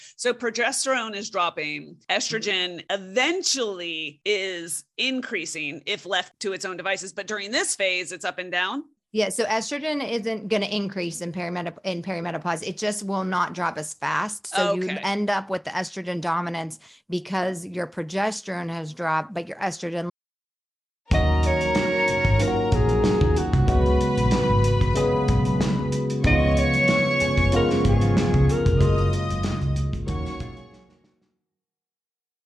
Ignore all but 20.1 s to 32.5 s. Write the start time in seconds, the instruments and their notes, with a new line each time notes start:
21.11 fingered electric bass D#2, tine electric piano D#3 F#3 A#3 C#4 F#4, string section A#4 A#5, alto saxophone D#5, kick, closed hi-hat, muted conga, low conga
21.43 alto saxophone C#5, closed hi-hat, muted conga
21.61 closed hi-hat, high conga
21.75 snare, closed hi-hat
22.08 muted fingered electric bass stroke, closed hi-hat, muted conga, low conga
22.25 fingered electric bass G#1, kick, closed hi-hat
22.39 tine electric piano D#3 F#3 A#3 C#4 F4, closed hi-hat, muted conga
22.43 alto saxophone A#4
22.47 tine electric piano F#4
22.72 fingered electric bass A#1, alto saxophone G#4, kick, closed hi-hat, muted conga
22.89 closed hi-hat, high conga
23.04 muted fingered electric bass stroke, snare, closed hi-hat, muted conga, high conga
23.21 fingered electric bass D#2, kick, low conga
23.36 alto saxophone F#4, closed hi-hat, muted conga
23.53 fingered electric bass C2, kick, closed hi-hat
23.68 fingered electric bass C#2, tine electric piano C#3 F#3 G#3 B3 F#4, string section B4 B5, kick, closed hi-hat, muted conga, low conga
23.86 closed hi-hat
24.00 closed hi-hat, muted conga
24.17 fingered electric bass A#1, closed hi-hat, high conga
24.31 snare, closed hi-hat, muted conga
24.49 fingered electric bass G#1
24.64 closed hi-hat, low conga
24.81 kick, closed hi-hat
24.95 tine electric piano C#3 F#3 G#3 B3 G#4, closed hi-hat, muted conga
25.14 muted fingered electric bass stroke
25.28 fingered electric bass B1, kick, closed hi-hat, muted conga
25.45 closed hi-hat, high conga
25.61 snare, closed hi-hat, muted conga, high conga
25.79 low conga
25.92 closed hi-hat
26.10 closed hi-hat
26.23 fingered electric bass C#2, tine electric piano C#3 F3 G#3 B3 D#4, string section C#5 C#6, alto saxophone D#5, kick, closed hi-hat, muted conga, low conga
26.32 tine electric piano F4
26.57 alto saxophone C#5, closed hi-hat, muted conga
26.74 closed hi-hat, high conga
26.88 snare, closed hi-hat
27.20 clean electric guitar B3 G#4, muted fingered electric bass stroke, closed hi-hat, low conga
27.38 fingered electric bass F#1, kick, closed hi-hat
27.52 tine electric piano C#3 F3 G#3 B3 F4, clean electric guitar D#4 B4, closed hi-hat, muted conga
27.56 alto saxophone A#4
27.70 clean electric guitar C#4 A#4, snare
27.85 fingered electric bass G#1, clean electric guitar B3 G#4, alto saxophone G#4, kick, closed hi-hat, muted conga
28.01 clean electric guitar G#3 F4, closed hi-hat, high conga
28.16 muted fingered electric bass stroke, snare, closed hi-hat, muted conga, high conga
28.34 fingered electric bass C#2, kick, closed hi-hat, low conga
28.49 alto saxophone A#4, closed hi-hat
28.66 fingered electric bass F1, kick, closed hi-hat
28.78 fingered electric bass F#1, tine electric piano C#3 F#3 G#3 A#3 F4, string section D#5 D#6, kick, closed hi-hat, low conga
28.98 closed hi-hat
29.13 closed hi-hat, muted conga
29.29 fingered electric bass F#1, closed hi-hat, high conga
29.43 muted fingered electric bass stroke, snare, closed hi-hat
29.61 fingered electric bass C#2, closed hi-hat
29.76 closed hi-hat, muted conga, low conga
29.93 kick, closed hi-hat
30.06 fingered electric bass D#2, tine electric piano D#3 F#3 A#3 C#4 F#4, string section C#5 C#6, kick, closed hi-hat
30.25 muted fingered electric bass stroke, snare, closed hi-hat
30.40 fingered electric bass B1, clean electric guitar G#3 F4, kick, closed hi-hat, muted conga
30.57 clean electric guitar G#4, closed hi-hat, high conga
30.71 snare, muted conga, high conga
30.88 clean electric guitar A#3 F#4, snare, low conga
31.04 snare
31.22 snare